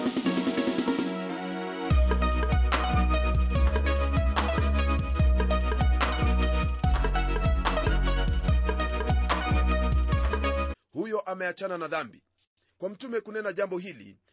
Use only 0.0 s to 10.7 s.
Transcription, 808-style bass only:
1.91 2.92 B1 loud
2.93 3.53 B1 loud
3.55 4.56 C#2 medium
4.58 5.17 C#2 loud
5.20 6.20 B1 loud
6.22 6.60 B1 loud
6.84 7.85 F#1 loud
7.87 8.50 F#1 loud
8.48 9.49 B1 loud
9.51 10.14 B1 loud
10.13 10.74 C#2 loud

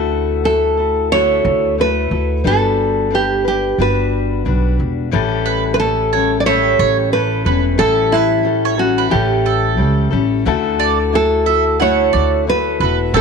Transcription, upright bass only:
0.00 1.41 D2 medium
1.45 2.08 D2 loud
2.11 2.42 D2 medium
2.45 3.75 G1 medium
3.78 4.42 G1 medium
4.46 4.77 B1 medium
4.79 5.10 E1 medium
5.13 6.76 A1 medium
6.79 7.42 A1 medium
7.46 7.77 E1 medium
7.79 9.09 A1 medium
9.13 9.80 A1 medium
9.80 10.11 C#2 medium
10.13 10.44 A1 medium
10.46 12.10 D2 loud
12.14 12.77 D2 medium
12.80 13.11 E1 medium
13.14 13.20 A1 medium

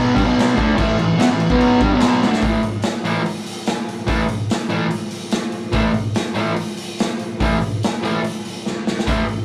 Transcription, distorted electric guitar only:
0.00 0.14 B2 medium
0.00 0.14 F#3 loud
0.00 0.15 B3 loud
0.14 0.24 G3 medium
0.14 0.24 D4 medium
0.23 0.55 B2 loud
0.23 0.55 F#3 loud
0.23 0.55 B3 loud
0.55 0.75 D3 medium
0.55 0.76 A3 medium
0.55 0.77 D4 medium
0.75 0.96 A2 medium
0.75 0.96 E3 loud
0.75 0.97 A3 loud
0.97 1.14 A2 medium
0.97 1.14 E3 medium
1.18 1.28 E3 medium
1.18 1.28 B3 loud
1.29 1.45 A2 medium
1.29 1.46 E3 medium
1.50 1.80 B2 loud
1.50 1.80 F#3 medium
1.50 1.81 B3 loud
1.81 1.90 G3 medium
1.81 1.91 D4 medium
1.93 2.22 B2 loud
1.93 2.22 F#3 loud
1.93 2.23 B3 loud
2.23 2.42 D3 medium
2.23 2.43 A3 medium
2.23 2.43 D4 medium
2.43 2.59 A2 medium
2.43 2.60 E3 medium
2.43 2.60 A3 medium
3.04 3.21 A2 medium
3.04 3.21 E3 medium
3.04 3.21 A3 medium
4.07 4.24 A2 medium
4.07 4.24 E3 medium
4.07 4.24 A3 loud
4.69 4.86 A2 medium
4.69 4.86 E3 loud
4.69 4.87 A3 medium
5.73 5.90 A2 medium
5.73 5.90 E3 medium
5.73 5.91 A3 loud
6.34 6.52 A2 medium
6.34 6.52 E3 loud
6.34 6.53 A3 loud
7.40 7.57 A2 medium
7.40 7.57 E3 medium
7.40 7.58 A3 medium
8.03 8.19 A2 medium
8.03 8.20 E3 medium
8.03 8.20 A3 loud
9.07 9.23 A2 medium
9.07 9.24 E3 medium
9.07 9.24 A3 medium

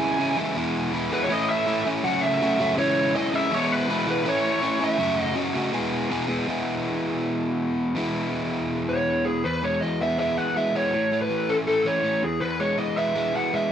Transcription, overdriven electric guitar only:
0.00 0.18 C#3 medium
0.00 0.19 E3 loud
0.00 0.18 G#3 loud
0.00 0.19 C#4 loud
0.00 0.20 E4 loud
0.19 0.36 C#3 medium
0.19 0.37 E3 medium
0.19 0.37 G#3 medium
0.19 0.37 C#4 medium
0.19 0.38 E4 loud
0.37 0.55 C#3 medium
0.37 0.56 E3 medium
0.37 0.55 G#3 medium
0.37 0.56 C#4 medium
0.37 0.58 E4 medium
0.56 0.91 E2 loud
0.56 0.92 B2 loud
0.56 0.93 E3 loud
0.56 0.93 G#3 loud
0.56 0.93 B3 loud
0.56 0.94 E4 loud
0.92 1.10 E2 medium
0.92 1.10 B2 medium
0.92 1.11 E3 medium
0.92 1.11 G#3 medium
0.92 1.12 B3 medium
0.92 1.12 E4 medium
1.11 1.29 E2 medium
1.11 1.29 B2 medium
1.11 1.29 E3 medium
1.11 1.29 G#3 medium
1.11 1.30 B3 medium
1.11 1.30 E4 medium
1.29 1.66 E3 loud
1.29 1.65 A3 loud
1.29 1.66 C#4 loud
1.29 1.67 E4 loud
1.66 1.84 E3 medium
1.66 1.84 A3 medium
1.66 1.85 C#4 medium
1.66 1.85 E4 medium
1.85 2.03 E3 medium
1.85 2.03 A3 medium
1.85 2.03 C#4 medium
1.85 2.04 E4 medium
2.03 2.40 F#2 loud
2.03 2.40 C#3 loud
2.03 2.40 F#3 loud
2.03 2.41 A3 loud
2.03 2.41 C#4 loud
2.03 2.41 F#4 loud
2.41 2.58 F#2 medium
2.41 2.59 C#3 medium
2.41 2.59 F#3 medium
2.41 2.59 A3 medium
2.41 2.60 C#4 loud
2.41 2.60 F#4 loud
2.59 2.77 F#2 medium
2.59 2.76 C#3 medium
2.59 2.77 F#3 loud
2.59 2.77 A3 medium
2.59 2.78 C#4 loud
2.59 2.78 F#4 medium
2.77 3.13 C#3 loud
2.77 3.15 E3 loud
2.77 3.14 G#3 loud
2.77 3.15 C#4 loud
2.77 3.16 E4 loud
3.15 3.31 C#3 medium
3.15 3.33 E3 loud
3.15 3.32 G#3 medium
3.15 3.33 C#4 loud
3.15 3.34 E4 medium
3.32 3.50 C#3 medium
3.32 3.51 E3 medium
3.32 3.51 G#3 medium
3.32 3.51 C#4 medium
3.32 3.52 E4 medium
3.51 3.87 E2 loud
3.51 3.88 B2 loud
3.51 3.89 E3 loud
3.51 3.88 G#3 loud
3.51 3.89 B3 loud
3.51 3.90 E4 loud
3.89 4.05 E2 medium
3.89 4.05 B2 medium
3.89 4.06 E3 medium
3.89 4.06 G#3 loud
3.89 4.06 B3 medium
3.89 4.08 E4 medium
4.06 4.24 E2 medium
4.06 4.24 B2 medium
4.06 4.24 E3 medium
4.06 4.24 G#3 medium
4.06 4.25 B3 medium
4.06 4.25 E4 medium
4.24 4.62 E3 medium
4.24 4.61 A3 loud
4.24 4.62 C#4 loud
4.24 4.63 E4 loud
4.62 4.80 E3 medium
4.62 4.80 A3 medium
4.62 4.80 C#4 medium
4.62 4.81 E4 medium
4.80 4.99 E3 medium
4.80 4.98 A3 medium
4.80 4.98 C#4 medium
4.80 5.00 E4 medium
4.99 5.34 F#2 loud
4.99 5.34 C#3 loud
4.99 5.35 F#3 loud
4.99 5.35 A3 loud
4.99 5.36 C#4 loud
4.99 5.36 F#4 loud
5.35 5.53 F#2 loud
5.35 5.54 C#3 medium
5.35 5.54 F#3 loud
5.35 5.55 A3 medium
5.35 5.55 C#4 medium
5.35 5.56 F#4 loud
5.54 5.72 F#2 medium
5.54 5.73 C#3 medium
5.54 5.73 F#3 medium
5.54 5.73 A3 medium
5.54 5.73 C#4 medium
5.54 5.73 F#4 loud
5.73 6.09 E2 loud
5.73 6.09 B2 loud
5.73 6.10 E3 loud
5.73 6.10 G#3 loud
5.73 6.10 B3 loud
5.73 6.11 G#4 loud
6.10 6.26 E2 medium
6.10 6.27 B2 medium
6.10 6.27 E3 medium
6.10 6.28 G#3 medium
6.10 6.28 B3 medium
6.10 6.28 G#4 medium
6.28 6.46 E2 medium
6.28 6.46 B2 medium
6.28 6.46 E3 medium
6.28 6.46 G#3 medium
6.28 6.47 B3 medium
6.28 6.47 G#4 medium
6.47 7.95 E2 loud
6.47 7.94 B2 medium
6.47 7.96 E3 medium
6.47 7.96 G#3 loud
6.47 7.97 B3 medium
6.47 7.97 E4 loud
7.95 9.43 E2 loud
7.95 9.43 B2 medium
7.95 9.43 E3 loud
7.95 9.43 G#3 loud
7.95 9.44 B3 loud
7.95 9.44 E4 medium
9.45 10.38 E2 medium
9.63 10.17 G#3 medium
9.82 10.38 E3 medium
10.01 10.74 B3 medium
10.19 10.55 G#3 medium
10.38 11.29 E3 medium
10.56 10.93 G#3 medium
10.75 10.93 B3 medium
10.94 11.86 A2 medium
11.12 11.66 A3 medium
11.30 11.84 E3 medium
11.49 12.23 C#4 medium
11.67 12.02 A3 medium
11.85 12.78 E3 medium
12.04 12.23 A3 medium
12.23 12.40 E2 medium
12.42 13.35 E2 medium
12.60 13.15 G#3 medium
12.79 13.35 E3 medium
12.97 13.71 B3 medium
13.16 13.53 G#3 medium
13.35 13.71 E3 medium
13.53 13.71 G#3 medium

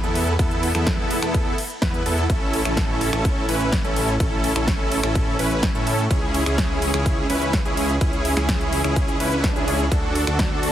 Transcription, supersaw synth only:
0.03 0.33 B3 medium
0.03 0.33 E4 medium
0.03 0.33 A4 medium
0.39 0.72 B3 medium
0.39 0.72 E4 medium
0.39 0.72 A4 medium
0.75 1.20 B3 loud
0.75 1.20 E4 medium
0.75 1.20 A4 loud
1.23 1.55 B3 medium
1.23 1.55 E4 medium
1.23 1.55 A4 loud
1.82 2.03 B3 loud
1.82 2.03 E4 loud
1.82 2.03 B4 loud
2.06 2.26 B3 medium
2.06 2.26 E4 medium
2.06 2.26 A4 loud
2.30 2.63 C#4 medium
2.30 2.63 E4 medium
2.30 2.63 A4 medium
2.65 3.10 C#4 medium
2.65 3.10 E4 medium
2.65 3.10 A4 loud
3.13 3.46 C#4 medium
3.13 3.46 E4 medium
3.13 3.46 A4 loud
3.49 3.78 C#4 medium
3.49 3.78 E4 medium
3.49 3.78 B4 loud
3.84 4.14 C#4 medium
3.84 4.14 E4 medium
3.84 4.14 A4 medium
4.20 4.53 C#4 medium
4.20 4.53 E4 medium
4.20 4.53 A4 medium
4.56 5.01 C#4 medium
4.56 5.01 E4 medium
4.56 5.01 A4 loud
5.03 5.36 C#4 loud
5.03 5.36 E4 medium
5.03 5.36 A4 loud
5.39 5.69 C#4 medium
5.39 5.69 E4 medium
5.39 5.69 B4 loud
5.75 6.04 C#4 medium
5.75 6.04 E4 medium
5.75 6.04 A4 medium
6.11 6.43 C#4 medium
6.11 6.43 E4 medium
6.11 6.43 G#4 medium
6.46 6.91 C#4 medium
6.46 6.91 E4 medium
6.46 6.91 G#4 loud
6.94 7.27 C#4 medium
6.94 7.27 E4 medium
6.94 7.27 G#4 loud
7.30 7.59 C#4 medium
7.30 7.59 E4 medium
7.30 7.59 B4 loud
7.65 7.95 C#4 medium
7.65 7.95 E4 medium
7.65 7.95 G#4 medium
8.01 8.34 C#4 medium
8.01 8.34 E4 medium
8.01 8.34 G#4 medium
8.37 8.82 C#4 medium
8.37 8.82 E4 medium
8.37 8.82 G#4 loud
8.84 9.17 C#4 medium
8.84 9.17 E4 medium
8.84 9.17 G#4 loud
9.20 9.50 C#4 medium
9.20 9.50 E4 medium
9.20 9.50 B4 loud
9.56 9.85 C#4 medium
9.56 9.85 E4 medium
9.56 9.85 G#4 medium
9.92 10.24 D4 medium
9.92 10.24 F#4 medium
9.92 10.24 A4 medium
10.27 10.71 D4 medium
10.27 10.71 F#4 medium
10.27 10.71 A4 loud

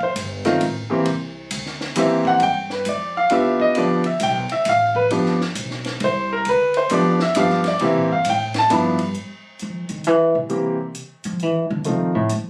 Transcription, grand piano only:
0.03 0.12 C5 medium
0.45 0.60 D#3 medium
0.45 0.60 A3 medium
0.45 0.60 C4 medium
0.45 0.60 F4 medium
0.90 1.05 E3 medium
0.90 1.05 A#3 medium
0.90 1.05 C4 medium
0.90 1.05 G4 medium
1.96 2.41 E3 medium
1.96 2.42 A#3 medium
1.96 2.42 C4 medium
1.96 2.42 G4 medium
1.96 2.26 E5 medium
2.27 2.42 F#5 loud
2.43 2.71 G5 loud
2.72 2.87 B4 medium
2.89 3.16 D5 medium
3.17 3.32 F5 medium
3.31 3.75 B3 medium
3.31 3.75 D4 medium
3.31 3.99 F4 medium
3.31 3.76 G4 medium
3.31 3.60 E5 medium
3.61 3.76 D#5 medium
3.76 4.03 F3 medium
3.76 4.03 B3 medium
3.76 4.03 D4 medium
3.76 4.03 G4 medium
3.76 4.06 D5 medium
4.06 4.21 E5 medium
4.23 4.51 G5 loud
4.52 4.67 E5 medium
4.69 4.96 F5 loud
4.96 5.05 B4 medium
5.11 5.37 F3 medium
5.11 5.38 B3 medium
5.11 5.38 D4 medium
5.11 5.38 G4 medium
6.04 6.31 C5 medium
6.33 6.47 A#4 medium
6.49 6.76 B4 medium
6.77 6.92 C5 medium
6.91 7.17 F3 medium
6.91 7.17 B3 medium
6.91 7.17 D4 medium
6.91 7.18 G4 medium
6.91 7.21 D5 medium
7.22 7.36 E5 medium
7.36 7.62 F3 medium
7.36 7.62 B3 medium
7.36 7.62 D4 medium
7.36 7.63 G4 medium
7.36 7.66 F5 medium
7.68 7.82 D5 medium
7.81 8.07 E3 medium
7.81 8.08 A#3 medium
7.81 8.08 C4 medium
7.81 8.08 G4 medium
7.81 8.11 E5 medium
8.12 8.27 F5 medium
8.29 8.56 G5 loud
8.58 8.72 A5 loud
8.70 8.97 F3 medium
8.70 8.97 B3 medium
8.70 8.97 D4 medium
8.70 8.97 E4 medium
8.70 9.07 B5 medium
10.49 10.76 E3 soft
10.49 10.76 G3 soft
10.49 10.76 A#3 soft
10.49 10.77 C4 soft
10.49 10.77 G4 medium
11.85 12.11 D#3 soft
11.85 12.11 F3 soft
11.85 12.12 A3 soft
11.85 12.12 C4 soft
11.85 12.12 F4 soft

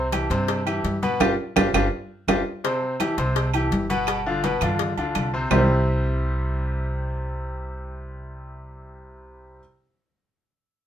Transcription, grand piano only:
0.12 0.27 E3 medium
0.12 0.27 E4 medium
0.12 0.27 G4 medium
0.30 0.60 C3 medium
0.30 0.60 C4 medium
0.30 0.60 C5 medium
0.66 0.96 E3 medium
0.66 0.96 E4 medium
0.66 0.96 G4 medium
1.03 1.17 B2 medium
1.03 1.17 B3 medium
1.03 1.18 B4 medium
1.20 1.32 D4 loud
1.20 1.32 F4 loud
1.20 1.32 G4 loud
1.56 1.68 D4 loud
1.56 1.68 F4 medium
1.56 1.68 G4 loud
1.74 1.86 D4 loud
1.74 1.86 F4 loud
1.74 1.86 G4 medium
2.28 2.40 D4 medium
2.28 2.40 F4 loud
2.28 2.40 G4 medium
2.64 2.93 C3 medium
2.64 2.94 C4 medium
2.64 2.94 C5 medium
3.00 3.14 E3 medium
3.00 3.15 E4 medium
3.00 3.15 G4 medium
3.18 3.47 C3 medium
3.18 3.47 C4 medium
3.18 3.48 C5 medium
3.54 3.83 E3 medium
3.54 3.83 E4 medium
3.54 3.84 G4 medium
3.90 4.19 B2 medium
3.90 4.19 B3 loud
3.90 4.19 B4 loud
4.26 4.41 D3 medium
4.26 4.41 D4 medium
4.26 4.41 F4 medium
4.44 4.59 B2 medium
4.44 4.59 B3 medium
4.44 4.59 B4 medium
4.62 4.91 D3 medium
4.62 4.92 D4 medium
4.62 4.92 F4 medium
4.98 5.27 D3 medium
4.98 5.27 D4 medium
4.98 5.28 F4 medium
5.34 5.48 C3 medium
5.34 5.48 C4 medium
5.34 5.49 C5 medium
5.51 9.59 C3 medium
5.51 9.59 G3 medium
5.51 9.59 C4 medium
5.51 9.60 E4 medium
5.51 9.59 G4 medium
5.51 9.60 C5 medium

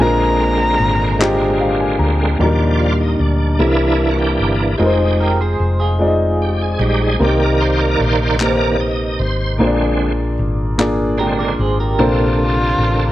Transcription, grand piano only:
0.00 1.16 A#2 medium
0.00 0.73 G#3 medium
0.00 0.73 C4 medium
0.00 0.74 D4 medium
0.00 0.74 F4 medium
0.00 0.74 A#4 medium
1.19 1.93 G#3 medium
1.19 1.93 C4 medium
1.19 1.94 D4 medium
1.19 1.94 F4 medium
1.19 1.94 G4 medium
1.61 1.79 F5 medium
1.80 1.99 G#5 medium
1.99 2.37 A#5 medium
2.39 3.56 A#2 medium
2.39 2.46 F#3 medium
2.39 3.13 A#3 medium
2.39 3.14 D4 medium
2.39 3.14 D#4 medium
2.39 3.14 A#4 medium
2.45 3.16 G3 medium
3.59 4.76 C3 medium
3.59 4.33 G3 medium
3.59 4.33 A#3 medium
3.59 4.34 C4 soft
3.59 4.34 E4 medium
3.59 3.67 A4 medium
3.67 4.37 A#4 medium
4.78 5.53 G#3 medium
4.78 5.53 C4 medium
4.78 5.53 D#4 medium
4.78 5.53 F4 medium
4.78 4.87 A#4 medium
4.87 5.57 C5 medium
5.99 6.73 G#3 medium
5.99 6.73 C4 medium
5.99 6.74 D#4 medium
5.99 6.74 F4 medium
5.99 6.07 D5 medium
6.08 6.78 D#5 medium
7.19 8.36 C3 medium
7.19 7.93 A#3 medium
7.19 7.94 C4 medium
7.19 7.94 D#4 medium
7.19 7.94 G4 medium
7.19 7.94 C5 medium
8.40 9.14 A#3 medium
8.40 9.14 C4 medium
8.40 9.14 D#4 medium
8.40 9.14 G4 medium
8.40 8.48 B4 medium
8.48 9.18 C5 medium
9.59 10.76 A#2 medium
9.59 10.33 A#3 medium
9.59 10.33 D4 medium
9.59 10.34 F4 medium
9.59 10.34 G#4 medium
9.59 9.67 C5 medium
9.67 10.37 D5 medium
10.78 11.52 A#3 medium
10.78 11.53 D4 medium
10.78 11.53 F4 medium
10.78 11.53 G#4 medium
10.78 11.53 D5 medium
11.98 13.12 C3 medium
11.98 12.72 A#3 medium
11.98 12.73 D4 medium
11.98 12.73 F4 medium
11.98 12.73 A4 medium
11.98 12.73 C5 medium

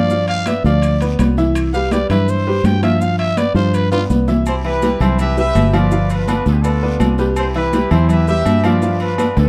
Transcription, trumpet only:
0.00 0.26 D5 loud
0.29 0.49 F5 loud
0.48 0.65 E5 medium
0.66 0.99 D5 medium
1.74 1.94 F5 loud
1.92 2.10 D5 medium
2.10 2.31 B4 medium
2.29 2.67 C5 medium
2.66 2.83 G5 medium
2.83 3.03 E5 medium
3.01 3.18 F5 loud
3.19 3.39 E5 loud
3.38 3.55 D5 medium
3.56 3.76 C5 loud
3.74 3.91 B4 medium
3.92 4.03 F4 loud

